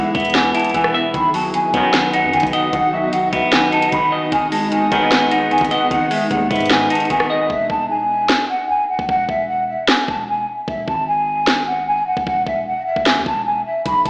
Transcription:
Already playing: B1 E3 G#3 B3 E4 G#4 E5 F#5
0.15 E2 B3 E5, kick, closed hi-hat
0.20 closed hi-hat
0.25 closed hi-hat
0.30 closed hi-hat
0.35 E3 G#5, snare, closed hi-hat
0.55 E4 A5, closed hi-hat
0.60 closed hi-hat
0.65 closed hi-hat
0.69 closed hi-hat
0.74 E1 E3 G#5, kick, closed hi-hat
0.84 cross-stick
0.94 E5
1.14 B1 D#3 D#4 F#4 D#5 B5, kick, closed hi-hat
1.34 F#3 A5, open hi-hat
1.54 D#3 G#5, closed hi-hat
1.74 B1 F#2 D#3 B3, kick, closed hi-hat
1.94 D#3, snare, closed hi-hat
2.13 D#4 F#5, closed hi-hat
2.23 F#2
2.33 D#3 G#5, closed hi-hat
2.40 B1, kick, closed hi-hat
2.47 closed hi-hat
2.53 D#5 F#5, closed hi-hat
2.73 B1 D#3 F#5, kick, closed hi-hat
2.93 F#3 E5
3.13 D#3 F#5, closed hi-hat
3.33 B1 B3 E5, kick, closed hi-hat
3.53 D#3 G#5, snare, closed hi-hat
3.72 D#4 A5, closed hi-hat
3.82 closed hi-hat
3.92 B1 D#3 B5, kick, closed hi-hat
4.12 D#5
4.32 G#1 D#3 B3 G#4 G#5, kick, closed hi-hat
4.52 G#3 A5, open hi-hat
4.72 D#3 G#5, closed hi-hat
4.92 G#1 B1 G#2 D#3 B3, kick, closed hi-hat
5.12 D#3, snare, closed hi-hat
5.31 D#4 F#5, closed hi-hat
5.51 D#3 G#5, closed hi-hat
5.58 G#1, kick, closed hi-hat
5.65 closed hi-hat
5.71 D#5 F#5, closed hi-hat
5.91 G#1 D#3 F#5, kick, closed hi-hat
6.11 G#3 E5, open hi-hat
6.31 D#2 D#3 F#5, kick, closed hi-hat
6.51 G#2 B3 E5, kick, closed hi-hat
6.56 closed hi-hat
6.61 closed hi-hat
6.66 closed hi-hat
6.70 D#3 G#5, snare, closed hi-hat
6.90 D#4 A5, closed hi-hat
6.95 closed hi-hat
7.00 closed hi-hat
7.05 closed hi-hat
7.10 G#1 D#3 G#5, kick, closed hi-hat
7.20 cross-stick
7.30 D#5
7.50 E1 E5, kick
7.70 E1 A5, kick
7.90 G#5
8.29 snare
8.49 F#5
8.69 G#5
8.89 F#5
8.99 E1, kick
9.09 E1 F#5, kick
9.29 E1 E5, kick
9.49 F#5
9.69 E5
9.88 G#5, snare
10.08 E1 A5, kick
10.28 G#5
10.68 E1 E5, kick
10.88 G#1 A5, kick
11.08 G#5
11.47 snare
11.67 F#5
11.87 G#5
12.07 F#5
12.17 E1, kick
12.27 E1 F#5, kick
12.47 E1 E5, kick
12.67 F#5
12.87 E5
12.96 E1, kick
13.06 G#5, snare
13.16 E2
13.26 E1 A5, kick
13.46 G#5
13.66 E5
13.86 B1 B5, kick, closed hi-hat
14.05 B1 A5, kick, closed hi-hat

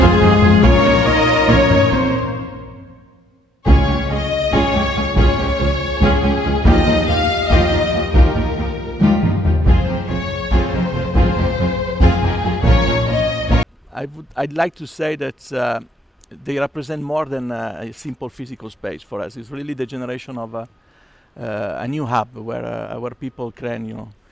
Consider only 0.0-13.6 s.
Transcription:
Already playing: F4 G#4 F5 C6
0.00 F1 F2 G#3 F4 G#4, taiko
0.21 F1 F2 D#4 G4, taiko low-mid
0.42 F1 F2 F4 G#4, taiko low-mid
0.63 A#1 A#2 C#4 F4 A#4 C#5, taiko
0.84 A#1 A#2 D#4 C5
1.06 A#1 A#2 D#4 F4 C#5 D#5
1.48 A#1 A#2 C#4 F4 C#5, taiko
1.69 A#1 A#2 D#4 C5, taiko low-mid
1.91 A#1 A#2 C4 F4 C5 C#5, taiko low-mid
3.67 C#2 F3 C#4 F4 G#4 C#5, taiko
3.87 C#2 C#4 F4 G4
4.09 C#2 C#4 F4 G#4 D#5
4.52 C#2 C#4 F4 G#4 C#5, taiko
4.74 C#2 C#4 F4 G4
4.95 C#2 C#4 F4 G#4
5.16 C#2 C#4 F4 G#4 C#5, taiko
5.38 C#2 C#4 F4 G4
5.59 C#2 C#4 F4 G#4
6.01 C#2 C#4 F4 G#4, taiko
6.23 C#2 C#4 F4 G4
6.44 C#2 C#4 F4 G#4
6.64 D#2 F3 D#4 F4 G4 D#5, taiko
6.86 D#2 F3 D#4 F4
7.08 D#2 F3 D#4 F4 G4 F5
7.48 D#2 F3 D#4 F4 G4 D#5, taiko
7.72 D#2 F3 D#4 F4
7.93 D#2 F3 D#4 F4 G4
8.14 D#2 F3 D#4 F4 G4 A#4, taiko
8.36 D#2 F3 D#4 F4
8.57 D#2 F3 D#4 F4 G4
9.01 D#2 F3 G3 D#4 F4 G4, taiko high
9.23 D#2 F3 D#4 F4, taiko low-mid
9.44 D#2 F3 D#4 F4 G4, taiko low
9.64 F1 F2 F3 C4 F4 G#4 C5, taiko
9.87 F1 F2 F3 C4 D#4 G4
10.09 F1 F2 F3 C4 F4 G#4 C#5
10.51 F1 F2 F3 C4 F4 G#4 C5, taiko
10.73 F1 F2 F3 C4 D#4 G4
10.94 F1 F2 F3 C4 F4 G#4
11.15 F1 F2 F3 C4 F4 G#4 C5, taiko
11.37 F1 F2 F3 C4 D#4 G4
11.59 F1 F2 F3 C4 F4 G#4
12.01 F1 F2 F3 C4 F4 G#4, taiko
12.22 F1 F2 F3 C4 D#4 G4
12.44 F1 F2 F3 C4 F4 G#4
12.64 A#1 A#2 F3 C#4 F4 A#4 C#5, taiko
12.86 A#1 A#2 F3 C#4 D#4 G#4
13.07 A#1 A#2 F3 C#4 F4 A#4 D#5
13.49 A#1 A#2 F3 C#4 F4 A#4 C#5, taiko

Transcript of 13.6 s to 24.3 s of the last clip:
I would, I'd like to say that they represent more than a simple physical space for us. It's really the generation of a, a new hub where our people can, you know,